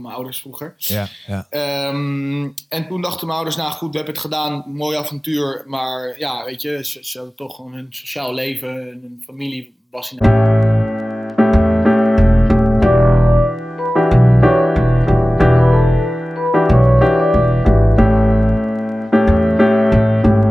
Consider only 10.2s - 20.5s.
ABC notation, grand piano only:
X:1
M:4/4
L:1/16
Q:"Swing 16ths" 1/4=93
K:Edor
V:1 name="Grand piano"
[A,,A,CG]6 z [A,,A,CG]3 [A,,A,CG]4 [A,,A,CG]2 | [E,DFG]6 z [E,DFG]3 [E,DFG]4 [E,DFG]2 | [E,DFG]6 z [E,DFG]3 [E,DFG]4 [E,DFG]2 | [A,,A,CG]6 z [A,,A,CG]3 [A,,A,CG]4 [A,,A,CG]2 |]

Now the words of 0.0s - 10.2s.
mijn ouders vroeger. Ja, ja. Um, en toen dachten mijn ouders, nou goed, we hebben het gedaan, mooi avontuur. Maar ja, weet je, ze, ze hadden toch hun sociaal leven, hun familie was in